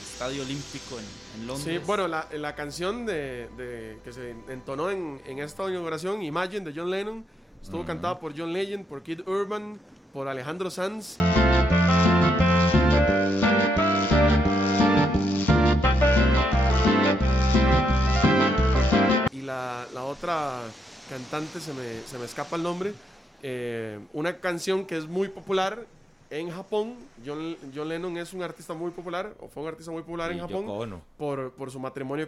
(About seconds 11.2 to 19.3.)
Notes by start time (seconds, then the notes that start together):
Already playing: F3 A3
11.35 C2 C4 F4 A4, high conga, short guiro
11.53 short guiro
11.70 F2 A3 D4, high conga, long guiro
11.88 A3 C4
12.04 C4 F4 A4, high conga, short guiro
12.22 F3 A3, low conga, short guiro
12.39 F2 A3 C4, high conga, long guiro
12.73 D2 C4 F4 A4, high conga, low conga, short guiro
12.90 A#3 D4, short guiro
13.08 G2, high conga, long guiro
13.42 A#3 D4 G4, high conga, short guiro
13.59 short guiro
13.76 G2 A#3 E4, high conga, long guiro
14.11 D2 A#3 D4 G4, high conga, short guiro
14.28 G3 A#3, short guiro
14.45 G2, high conga, long guiro
14.80 A#3 D4 A4, high conga, short guiro
14.97 low conga, short guiro
15.14 G2, high conga, long guiro
15.48 D2 A#3 D4 F4, high conga, low conga, short guiro
15.66 short guiro
15.83 C2 G3 C4, high conga, long guiro
16.01 A#3 D4
16.16 C4 E4 G4, high conga, short guiro
16.34 A3 C4, short guiro
16.51 C2 G3 A#3, high conga, long guiro
16.70 F3 A3
16.85 G2 C4 E4 A4, high conga, short guiro
17.04 E3 G3, short guiro
17.20 C2 G3 C4, high conga, long guiro
17.54 C4 E4 G4, high conga, short guiro
17.71 low conga, short guiro
17.88 C2, high conga, long guiro
18.07 E5
18.16 F5
18.23 G2 G3 A#3 C4 E4 G4 G5, high conga, low conga, short guiro
18.39 E3 A3, short guiro
18.58 C2, long guiro
18.75 E3 G3 C4 E4 G4
18.91 G2 G3 A#3 C4 E4 G4, high conga, short guiro
19.09 A3 C4, high conga, short guiro